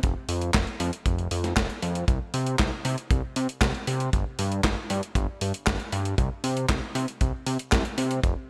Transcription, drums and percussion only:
0.03 kick loud
0.03 closed hi-hat medium
0.29 open hi-hat loud
0.41 closed hi-hat soft
0.54 kick loud
0.54 snare loud
0.54 clap loud
0.54 closed hi-hat medium
0.67 closed hi-hat soft
0.80 open hi-hat loud
0.93 closed hi-hat medium
1.06 kick loud
1.06 closed hi-hat medium
1.18 closed hi-hat soft
1.31 open hi-hat loud
1.44 snare soft
1.44 closed hi-hat soft
1.57 kick loud
1.57 snare loud
1.57 clap loud
1.57 closed hi-hat medium
1.70 closed hi-hat soft
1.82 open hi-hat loud
1.95 closed hi-hat soft
2.08 kick loud
2.08 closed hi-hat medium
2.34 open hi-hat loud
2.47 closed hi-hat soft
2.59 kick loud
2.59 snare loud
2.59 clap medium
2.59 closed hi-hat medium
2.85 open hi-hat loud
2.98 closed hi-hat soft
3.11 kick loud
3.11 closed hi-hat medium
3.36 open hi-hat loud
3.49 closed hi-hat soft
3.61 kick loud
3.61 snare loud
3.61 clap loud
3.61 closed hi-hat medium
3.75 closed hi-hat soft
3.87 open hi-hat loud
4.00 closed hi-hat soft
4.13 kick loud
4.13 closed hi-hat medium
4.39 open hi-hat loud
4.52 closed hi-hat medium
4.64 kick loud
4.64 snare loud
4.64 clap medium
4.64 closed hi-hat medium
4.90 open hi-hat loud
5.03 closed hi-hat medium
5.15 kick loud
5.15 closed hi-hat medium
5.41 open hi-hat loud
5.54 closed hi-hat medium
5.67 kick loud
5.67 snare loud
5.67 clap loud
5.67 closed hi-hat medium
5.80 closed hi-hat soft
5.92 open hi-hat loud
6.05 closed hi-hat medium
6.18 kick loud
6.18 closed hi-hat medium
6.44 open hi-hat loud
6.57 closed hi-hat medium
6.69 kick loud
6.69 snare loud
6.69 clap loud
6.69 closed hi-hat medium
6.95 open hi-hat loud
7.08 closed hi-hat medium
7.21 kick loud
7.21 closed hi-hat medium
7.46 open hi-hat loud
7.59 closed hi-hat medium
7.72 kick loud
7.72 snare loud
7.72 clap loud
7.72 closed hi-hat medium
7.85 closed hi-hat soft
7.98 open hi-hat loud
8.11 closed hi-hat medium
8.23 kick loud
8.23 closed hi-hat medium

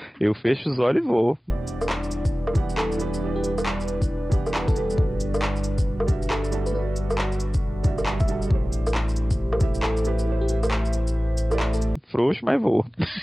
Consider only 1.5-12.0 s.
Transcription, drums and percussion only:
1.67 cabasa medium
1.81 low woodblock medium
1.81 shaker medium
1.89 clap loud
2.03 shaker soft
2.11 cabasa medium
2.25 kick medium
2.25 shaker medium
2.47 low woodblock medium
2.55 kick loud
2.55 cabasa medium
2.69 shaker medium
2.77 clap loud
2.92 shaker soft
2.99 cabasa medium
3.14 shaker medium
3.44 cabasa medium
3.58 low woodblock medium
3.58 shaker medium
3.66 clap loud
3.80 shaker soft
3.88 cabasa medium
4.02 kick medium
4.02 shaker medium
4.32 kick loud
4.32 cabasa medium
4.32 shaker soft
4.46 low woodblock soft
4.46 shaker medium
4.54 clap loud
4.68 kick loud
4.68 shaker soft
4.76 cabasa medium
4.90 shaker medium
4.98 kick loud
5.20 cabasa medium
5.34 low woodblock medium
5.34 shaker medium
5.42 clap loud
5.56 shaker soft
5.64 cabasa medium
5.78 kick medium
5.78 shaker medium
6.00 low woodblock medium
6.08 kick loud
6.08 cabasa medium
6.22 shaker medium
6.30 clap loud
6.44 shaker soft
6.52 cabasa medium
6.66 shaker medium
6.96 cabasa medium
7.10 low woodblock medium
7.10 shaker medium
7.18 clap loud
7.32 shaker soft
7.40 cabasa medium
7.54 kick medium
7.54 shaker medium
7.84 kick loud
7.84 cabasa medium
7.98 low woodblock soft
7.98 shaker medium
8.06 clap loud
8.20 kick loud
8.20 shaker soft
8.28 cabasa medium
8.42 shaker medium
8.51 kick loud
8.72 cabasa medium
8.87 low woodblock medium
8.87 shaker medium
8.94 clap loud
9.08 shaker soft
9.16 cabasa medium
9.31 kick medium
9.31 shaker medium
9.52 low woodblock medium
9.60 kick loud
9.60 cabasa medium
9.74 shaker medium
9.83 clap loud
9.97 shaker soft
10.05 cabasa medium
10.19 shaker medium
10.49 cabasa medium
10.63 low woodblock medium
10.63 shaker medium
10.71 clap loud
10.85 shaker soft
10.93 cabasa medium
11.07 shaker medium
11.37 cabasa medium
11.37 shaker soft
11.51 low woodblock medium
11.51 shaker medium
11.60 clap loud
11.73 shaker soft
11.82 cabasa medium

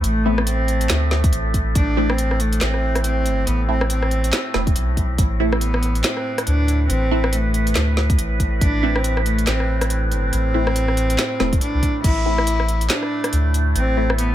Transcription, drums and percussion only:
0.04 closed hi-hat medium
0.38 cross-stick medium
0.47 closed hi-hat medium
0.68 closed hi-hat medium
0.81 closed hi-hat medium
0.90 snare loud
0.90 clap medium
0.90 closed hi-hat medium
1.11 snare medium
1.24 kick loud
1.24 closed hi-hat medium
1.33 closed hi-hat medium
1.54 kick medium
1.54 closed hi-hat medium
1.75 kick loud
1.75 closed hi-hat medium
2.10 cross-stick medium
2.18 closed hi-hat medium
2.31 cross-stick medium
2.40 closed hi-hat medium
2.53 closed hi-hat medium
2.61 snare loud
2.61 clap medium
2.61 closed hi-hat medium
2.74 cross-stick medium
2.95 cross-stick medium
2.95 closed hi-hat medium
3.04 closed hi-hat medium
3.26 closed hi-hat medium
3.47 closed hi-hat medium
3.81 cross-stick medium
3.90 closed hi-hat medium
4.03 cross-stick medium
4.11 closed hi-hat medium
4.24 closed hi-hat medium
4.33 snare loud
4.33 clap medium
4.33 closed hi-hat medium
4.54 cross-stick medium
4.54 snare medium
4.67 kick loud
4.67 closed hi-hat medium
4.76 closed hi-hat medium
4.97 kick medium
4.97 closed hi-hat medium
5.18 kick loud
5.18 closed hi-hat medium
5.53 cross-stick medium
5.61 closed hi-hat medium
5.74 cross-stick medium
5.83 closed hi-hat medium
5.95 closed hi-hat soft
6.04 snare loud
6.04 clap medium
6.04 closed hi-hat medium
6.17 cross-stick medium
6.38 cross-stick medium
6.38 closed hi-hat medium
6.47 closed hi-hat medium
6.68 closed hi-hat medium
6.90 closed hi-hat medium
7.24 cross-stick medium
7.33 closed hi-hat medium
7.54 closed hi-hat medium
7.67 closed hi-hat medium
7.76 snare loud
7.76 clap medium
7.76 closed hi-hat medium
7.97 snare medium
8.10 kick loud
8.10 closed hi-hat medium
8.19 closed hi-hat medium
8.40 kick medium
8.40 closed hi-hat medium
8.61 kick loud
8.61 closed hi-hat medium
8.96 cross-stick medium
9.04 closed hi-hat medium
9.17 cross-stick medium
9.26 closed hi-hat medium
9.39 closed hi-hat medium
9.47 snare loud
9.47 clap medium
9.47 closed hi-hat medium
9.60 cross-stick medium
9.81 cross-stick medium
9.81 closed hi-hat medium
9.90 closed hi-hat medium
10.12 closed hi-hat medium
10.33 closed hi-hat medium
10.67 cross-stick medium
10.76 closed hi-hat medium
10.88 cross-stick medium
10.97 closed hi-hat medium
11.10 closed hi-hat medium
11.19 snare loud
11.19 clap medium
11.19 closed hi-hat medium
11.40 cross-stick medium
11.40 snare medium
11.53 kick loud
11.53 closed hi-hat medium
11.61 closed hi-hat medium
11.83 kick medium
11.83 closed hi-hat medium
12.04 kick loud
12.04 closed hi-hat medium
12.04 crash medium
12.38 cross-stick medium
12.47 closed hi-hat medium
12.60 cross-stick medium
12.69 closed hi-hat medium
12.81 closed hi-hat medium
12.90 snare loud
12.90 clap medium
12.90 closed hi-hat medium
13.03 cross-stick medium
13.24 cross-stick medium
13.24 closed hi-hat medium
13.33 closed hi-hat medium
13.54 closed hi-hat medium
13.76 closed hi-hat medium
14.10 cross-stick medium
14.18 closed hi-hat medium

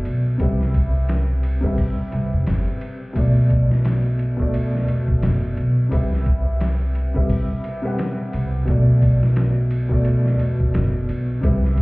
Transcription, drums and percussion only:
0.05 ride medium
0.40 kick loud
0.40 ride medium
0.61 snare soft
0.74 kick medium
0.74 ride medium
1.09 snare loud
1.09 ride medium
1.43 ride medium
1.64 kick medium
1.78 kick loud
1.78 open hi-hat medium
2.12 ride medium
2.47 snare loud
2.47 ride medium
2.81 ride medium
3.16 kick loud
3.16 ride medium
3.50 kick medium
3.50 ride medium
3.71 snare soft
3.85 snare loud
3.85 ride medium
4.19 ride medium
4.39 kick medium
4.54 ride medium
4.75 snare soft
4.88 ride medium
5.08 kick loud
5.23 snare loud
5.23 ride medium
5.57 ride medium
5.92 kick loud
5.92 ride medium
6.13 snare soft
6.26 kick medium
6.26 ride medium
6.61 snare loud
6.61 ride medium
6.95 ride medium
7.15 kick loud
7.29 kick loud
7.29 open hi-hat medium
7.64 ride medium
7.99 snare loud
7.99 ride medium
8.33 ride medium
8.68 kick loud
8.68 ride medium
9.02 kick medium
9.02 ride medium
9.23 snare soft
9.36 snare loud
9.36 ride medium
9.71 ride medium
9.91 kick loud
10.05 ride medium
10.26 snare soft
10.39 ride medium
10.60 kick loud
10.74 snare loud
10.74 ride medium
11.09 ride medium
11.43 kick loud
11.43 ride medium
11.64 snare soft
11.77 kick medium
11.77 ride medium

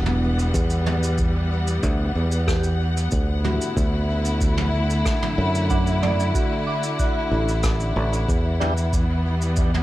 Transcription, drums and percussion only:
0.06 mid tom medium
0.39 shaker medium
0.54 kick loud
0.54 shaker medium
0.70 shaker soft
0.86 mid tom medium
1.03 shaker medium
1.18 kick loud
1.18 shaker medium
1.67 shaker medium
1.83 kick loud
1.83 shaker medium
2.32 shaker medium
2.48 kick loud
2.48 cross-stick medium
2.48 shaker medium
2.63 shaker medium
2.97 shaker medium
3.11 kick loud
3.11 shaker medium
3.44 mid tom medium
3.61 shaker medium
3.77 kick loud
3.77 shaker medium
4.25 shaker medium
4.41 kick loud
4.41 shaker medium
4.57 mid tom medium
4.90 shaker medium
5.05 kick loud
5.05 cross-stick medium
5.05 shaker medium
5.22 mid tom medium
5.55 shaker medium
5.70 kick loud
5.70 shaker medium
5.87 shaker soft
6.03 mid tom medium
6.20 shaker medium
6.35 kick loud
6.35 shaker medium
6.83 shaker medium
6.99 kick loud
6.99 shaker medium
7.48 shaker medium
7.63 kick loud
7.63 cross-stick loud
7.63 shaker medium
7.80 shaker soft
8.13 shaker medium
8.28 kick loud
8.28 shaker medium
8.61 mid tom medium
8.77 shaker medium
8.93 kick loud
8.93 shaker medium
9.42 shaker medium
9.56 kick loud
9.56 shaker medium
9.74 mid tom medium

